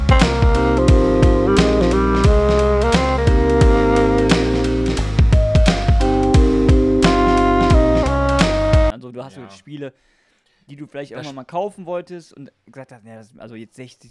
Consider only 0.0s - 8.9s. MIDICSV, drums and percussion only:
0, 0, Header, 1, 2, 480
1, 0, Start_track
1, 0, Key_signature, -4, "major"
1, 0, Tempo, 681818
1, 626, Time_signature, 4, 2, 24, 8
1, 6268, End_track
2, 0, Start_track
2, 0, Title_t, "Drums"
2, 62, Note_on_c, 9, 51, 44
2, 63, Note_on_c, 9, 36, 97
2, 132, Note_off_c, 9, 51, 0
2, 134, Note_off_c, 9, 36, 0
2, 137, Note_on_c, 9, 44, 62
2, 137, Note_on_c, 9, 51, 86
2, 152, Note_on_c, 9, 38, 110
2, 207, Note_off_c, 9, 44, 0
2, 207, Note_off_c, 9, 51, 0
2, 222, Note_off_c, 9, 38, 0
2, 298, Note_on_c, 9, 36, 78
2, 369, Note_off_c, 9, 36, 0
2, 385, Note_on_c, 9, 51, 58
2, 455, Note_off_c, 9, 51, 0
2, 542, Note_on_c, 9, 51, 33
2, 612, Note_off_c, 9, 51, 0
2, 620, Note_on_c, 9, 51, 88
2, 623, Note_on_c, 9, 36, 122
2, 691, Note_off_c, 9, 51, 0
2, 693, Note_off_c, 9, 36, 0
2, 863, Note_on_c, 9, 36, 97
2, 866, Note_on_c, 9, 51, 61
2, 933, Note_off_c, 9, 36, 0
2, 936, Note_off_c, 9, 51, 0
2, 1103, Note_on_c, 9, 44, 56
2, 1103, Note_on_c, 9, 51, 87
2, 1116, Note_on_c, 9, 38, 122
2, 1173, Note_off_c, 9, 44, 0
2, 1173, Note_off_c, 9, 51, 0
2, 1186, Note_off_c, 9, 38, 0
2, 1275, Note_on_c, 9, 38, 37
2, 1345, Note_off_c, 9, 38, 0
2, 1346, Note_on_c, 9, 51, 57
2, 1417, Note_off_c, 9, 51, 0
2, 1511, Note_on_c, 9, 38, 36
2, 1575, Note_on_c, 9, 51, 79
2, 1581, Note_on_c, 9, 36, 93
2, 1582, Note_off_c, 9, 38, 0
2, 1645, Note_off_c, 9, 51, 0
2, 1651, Note_off_c, 9, 36, 0
2, 1752, Note_on_c, 9, 38, 35
2, 1822, Note_off_c, 9, 38, 0
2, 1824, Note_on_c, 9, 51, 52
2, 1894, Note_off_c, 9, 51, 0
2, 1982, Note_on_c, 9, 51, 46
2, 2053, Note_off_c, 9, 51, 0
2, 2058, Note_on_c, 9, 44, 61
2, 2058, Note_on_c, 9, 51, 88
2, 2073, Note_on_c, 9, 38, 115
2, 2128, Note_off_c, 9, 44, 0
2, 2128, Note_off_c, 9, 51, 0
2, 2143, Note_off_c, 9, 38, 0
2, 2303, Note_on_c, 9, 36, 79
2, 2303, Note_on_c, 9, 51, 55
2, 2373, Note_off_c, 9, 51, 0
2, 2374, Note_off_c, 9, 36, 0
2, 2461, Note_on_c, 9, 51, 37
2, 2531, Note_off_c, 9, 51, 0
2, 2542, Note_on_c, 9, 51, 94
2, 2544, Note_on_c, 9, 36, 118
2, 2613, Note_off_c, 9, 51, 0
2, 2614, Note_off_c, 9, 36, 0
2, 2790, Note_on_c, 9, 51, 60
2, 2861, Note_off_c, 9, 51, 0
2, 2945, Note_on_c, 9, 51, 38
2, 3015, Note_off_c, 9, 51, 0
2, 3024, Note_on_c, 9, 44, 58
2, 3024, Note_on_c, 9, 51, 87
2, 3037, Note_on_c, 9, 38, 125
2, 3094, Note_off_c, 9, 44, 0
2, 3094, Note_off_c, 9, 51, 0
2, 3107, Note_off_c, 9, 38, 0
2, 3193, Note_on_c, 9, 38, 35
2, 3263, Note_off_c, 9, 38, 0
2, 3269, Note_on_c, 9, 51, 57
2, 3339, Note_off_c, 9, 51, 0
2, 3422, Note_on_c, 9, 51, 43
2, 3435, Note_on_c, 9, 38, 37
2, 3492, Note_off_c, 9, 51, 0
2, 3499, Note_on_c, 9, 51, 79
2, 3506, Note_off_c, 9, 38, 0
2, 3570, Note_off_c, 9, 51, 0
2, 3652, Note_on_c, 9, 36, 94
2, 3722, Note_off_c, 9, 36, 0
2, 3749, Note_on_c, 9, 36, 91
2, 3750, Note_on_c, 9, 51, 53
2, 3820, Note_off_c, 9, 36, 0
2, 3820, Note_off_c, 9, 51, 0
2, 3908, Note_on_c, 9, 36, 93
2, 3912, Note_on_c, 9, 51, 50
2, 3978, Note_off_c, 9, 36, 0
2, 3982, Note_off_c, 9, 51, 0
2, 3984, Note_on_c, 9, 44, 69
2, 3984, Note_on_c, 9, 51, 88
2, 3998, Note_on_c, 9, 38, 108
2, 4054, Note_off_c, 9, 44, 0
2, 4054, Note_off_c, 9, 51, 0
2, 4069, Note_off_c, 9, 38, 0
2, 4142, Note_on_c, 9, 36, 88
2, 4213, Note_off_c, 9, 36, 0
2, 4230, Note_on_c, 9, 51, 60
2, 4301, Note_off_c, 9, 51, 0
2, 4387, Note_on_c, 9, 51, 36
2, 4457, Note_off_c, 9, 51, 0
2, 4465, Note_on_c, 9, 51, 89
2, 4466, Note_on_c, 9, 36, 111
2, 4535, Note_off_c, 9, 51, 0
2, 4537, Note_off_c, 9, 36, 0
2, 4707, Note_on_c, 9, 36, 92
2, 4712, Note_on_c, 9, 51, 55
2, 4778, Note_off_c, 9, 36, 0
2, 4782, Note_off_c, 9, 51, 0
2, 4945, Note_on_c, 9, 44, 58
2, 4945, Note_on_c, 9, 51, 81
2, 4959, Note_on_c, 9, 38, 116
2, 5016, Note_off_c, 9, 44, 0
2, 5016, Note_off_c, 9, 51, 0
2, 5029, Note_off_c, 9, 38, 0
2, 5115, Note_on_c, 9, 38, 37
2, 5185, Note_off_c, 9, 38, 0
2, 5192, Note_on_c, 9, 51, 55
2, 5262, Note_off_c, 9, 51, 0
2, 5356, Note_on_c, 9, 38, 34
2, 5421, Note_on_c, 9, 51, 68
2, 5425, Note_on_c, 9, 36, 92
2, 5426, Note_off_c, 9, 38, 0
2, 5491, Note_off_c, 9, 51, 0
2, 5496, Note_off_c, 9, 36, 0
2, 5598, Note_on_c, 9, 38, 33
2, 5669, Note_off_c, 9, 38, 0
2, 5675, Note_on_c, 9, 51, 49
2, 5745, Note_off_c, 9, 51, 0
2, 5834, Note_on_c, 9, 51, 45
2, 5905, Note_off_c, 9, 51, 0
2, 5906, Note_on_c, 9, 44, 60
2, 5906, Note_on_c, 9, 51, 88
2, 5920, Note_on_c, 9, 38, 102
2, 5976, Note_off_c, 9, 44, 0
2, 5976, Note_off_c, 9, 51, 0
2, 5991, Note_off_c, 9, 38, 0
2, 6148, Note_on_c, 9, 36, 80
2, 6150, Note_on_c, 9, 51, 61
2, 6219, Note_off_c, 9, 36, 0
2, 6220, Note_off_c, 9, 51, 0
2, 6268, End_track
0, 0, End_of_file